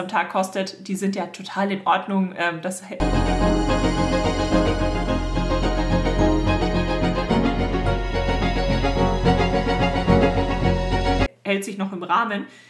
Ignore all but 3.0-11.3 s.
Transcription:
Already playing: F1 G#4 D#5 F#5 G#5 C6 F#6, impact
3.13 F1 F2 D#4 C5 G#5
3.26 F2 D#4 A#4 F#5
3.40 F1 F2 C3 F3 G#3 D#4 C5 G#5
3.68 F1 F2 D#4 C5 G#5
3.82 F2 D#4 A#4 F#5
3.96 F1 F2 D#4 C5 G#5
4.10 F2 D#4 C5 G#5
4.24 F1 F2 D#4 A#4 F#5
4.37 F2 D#4 C5 G#5
4.50 F1 F2 C3 F3 G#3 D#4 F4 G#4 C5 D#5 G#5
4.65 F2 D#4 A#4 F#5
4.79 F1 F2 D#4 C5 G#5
4.93 F2 D#4 G#4 F5
5.07 F1 F2 D#4 C5 G#5
5.26 F6
5.35 F1 F2 D#4 C5 G#5
5.49 F2 D#4 C5 G#5
5.62 F1 F2 D#4 A#4 F#5
5.76 F2 D#4 C5 G#5
5.90 F1 F2 D#4 C5 G#5
6.04 F2 D#4 A#4 F#5
6.17 F1 F2 C3 F3 G#3 D#4 G#4 C5 G#5 A#5
6.45 F1 F2 D#4 C5 G#5
6.60 F2 D#4 A#4 F#5
6.73 F1 F2 D#4 C5 G#5
6.88 F2 D#4 C5 G#5
7.01 F1 F2 D#4 A#4 F#5
7.14 F2 D#4 C5 G#5
7.29 F1 F2 C#3 F#3 A#3 C#4 F#4 A#4 C#5 F#5 A#5 B5
7.43 F2 C#4 G#4 F5
7.56 F1 F2 C#4 A#4 F#5
7.71 F2 C#4 F#4 C#5
7.84 F1 F2 C#4 A#4 F5 F#5 F6
8.12 F1 F2 C#4 A#4 F#5
8.27 F2 C#4 A#4 F#5
8.40 F1 F2 C#4 G#4 F5
8.55 F2 C#4 A#4 F#5
8.68 F1 F2 C#4 A#4 F#5
8.82 F2 C#4 G#4 F5
8.95 F1 F2 C#3 F#3 A#3 C#4 A#4 F#5
9.24 F1 F2 C#4 A#4 F#5
9.38 F2 C#4 G#4 F5
9.52 F1 F2 C#4 A#4 F#5
9.66 F2 C#4 A#4 F#5
9.79 F1 F2 C#4 G#4 F5
9.93 F2 C#4 A#4 F#5
10.06 F1 F2 C#3 F#3 A#3 C#4 F#4 A#4 C#5 F#5
10.21 F2 C#4 G#4 F5
10.35 F1 F2 C#4 A#4 F#5
10.49 F2 C#4 F#4 C#5
10.63 F1 F2 C#4 A#4 F#5
10.82 A#5
10.91 F1 F2 C#4 A#4 F#5
11.04 F2 C#4 A#4 F#5
11.18 F1 F2 C#4 G#4 F5

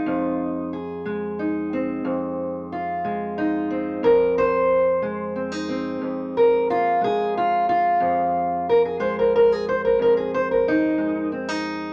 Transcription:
Already playing: G#3 C4 D#4 F4
0.06 F2
0.73 G#4
1.05 G#3
1.39 D#4
1.73 C4
2.05 F2
2.72 F4
3.05 G#3
3.38 D#4
3.70 C4
4.03 F2 A#4
4.38 C5
5.02 G#3
5.36 C4
5.52 D#4
5.69 C4
6.01 F2
6.37 A#4
6.70 F4
7.01 G#3 G#4
7.37 F4
7.69 F4
8.00 F2
8.69 A#4
8.85 G#4
9.00 G#3 C5
9.19 A#4
9.36 A#4
9.52 G#4
9.69 C5
9.85 A#4
9.99 F2 A#4
10.17 G#4
10.34 C5
10.51 A#4
10.68 D#4
10.98 G#3
11.32 C4
11.49 D#4

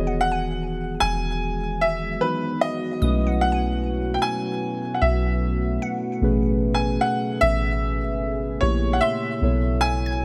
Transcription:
Already playing: E1 D#3 E3 F#3 G#3 B3 F#4 G#4 C#5 D#5
0.07 F#5
0.21 F#5
0.32 G#5
1.00 E1 G#5
1.81 E5
2.21 E3 B3 D#4 F#4 B4
2.61 D#5
3.01 B1 B2 A3 B3 C#4 E4 B4 D#6
3.27 F#5
3.41 F#5
3.52 G#5
4.14 G5
4.22 G#5
4.94 F#5
5.02 B1 E5
5.82 F#5
6.21 A1 B2 C#3 A3 C#4 G#4 B4
6.75 G#5
7.01 F#5
7.41 A1 E5
8.02 G#1
8.61 A#1 A#2 E3 A#3 E4 G4 C#5
8.93 F#5
9.01 E5 C6
9.41 B1 B2 A3 B3 E4 F#4 A4 C#5
9.81 G#5 E6
10.06 G#6

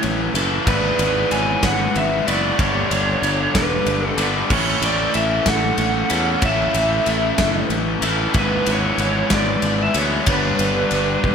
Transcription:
Already playing: A2 E3 A3 C#4 E4
0.03 A1 C#4 B4, ride
0.34 F#1 A2 E3 A3 C#4 E4 A4, ride
0.66 G#1 G#2 E3 G#3 B3 E4 B4 D5, kick, ride
0.99 G#1 G#3, ride
1.31 G#1 B3 C#5 G#5, ride
1.63 G#1 G#3 B4 F#5, kick, snare, ride
1.95 G#1 B3 E5, ride
2.27 F#1 G#2 E3 G#3 B3 E4 B4 D5 C#6, ride
2.58 G1 G2 D3 G3 B3 D4 C#5, kick, ride
2.91 G1 G3 D4, ride
3.22 G1 D4 A4, ride
3.54 E1 G3 B4, kick, snare, ride
3.86 G1 D4 B4, ride
4.05 A4
4.17 G1 G2 D3 G3 B3 D4 B4, ride
4.50 A1 A2 E3 A3 C#4 E4 C#5 C#6, kick, crash
4.82 A1 A3 D5, ride
5.14 A1 C#4 B4 E5, ride
5.46 A1 A3 A4 F#5, kick, snare, ride
5.78 A1 C#4, ride
6.10 E2 A2 E3 A3 C#4 E4 A4 C#5, ride
6.42 A1 A2 E3 A3 C#4 E5, kick, ride
6.46 E4
6.74 A1 A3 E5, ride
7.06 A1 C#4 A4, ride
7.38 F#1 A3, kick, snare, ride
7.70 A1 C#4 B4, ride
8.02 A1 E3 A3 C#4 E4 A4, ride
8.06 A2
8.34 G#1 G#2 E3 G#3 B3 D4 E4, kick, ride
8.39 B4
8.66 G#1 G#3, ride
8.71 C#5
8.98 G#1 B3 C#5, ride
9.30 G#1 G#3 B4 D5, kick, snare, ride
9.62 G#1 B3, ride
9.83 E5
9.94 D2 G#2 E3 G#3 B3 E4 G#4 C#5, ride
10.26 G1 G2 D3 G3 B3 B4, kick, ride
10.30 D4
10.59 G1 G3 D5, ride
10.91 G1 B3 A4, ride
11.24 E1 G3, kick

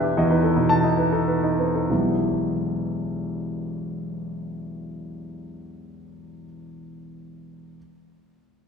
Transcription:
Already playing: E2 B2 D4 G4 B4 E5 G5
0.04 G4
0.17 E2 D#5
0.30 D#4 B4
0.43 A4
0.56 B2 D#4
0.69 A5
0.84 D#4 D#5
0.98 B4
1.12 D#4 A4
1.28 B4
1.43 D#4 D#5
1.59 C4 B4
1.75 D#4 A4
1.90 E1 B1 E3 G3 B3 E4

